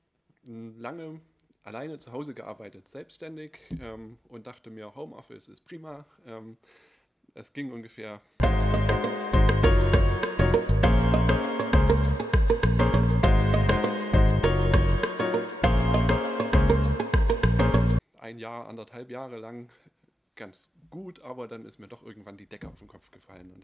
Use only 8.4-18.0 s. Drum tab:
SH |xxxxxxxxxxxxxxxx|xx-xxx-xxx-xxx-x|xx-xxx-xxx-xxx-x|xx-xxx-xxx-xxx-x|
SD |---r---r--r-r---|---r--r---r-r---|---r------r-r---|---r--r---r-r---|
BD |o-----o-o-o-----|o-----o---o-----|o-----o---o-----|o-----o---o-----|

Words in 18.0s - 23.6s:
ein Jahr, anderthalb Jahre lang ganz gut, aber dann ist mir doch irgendwann die Decke auf den Kopf gefallen und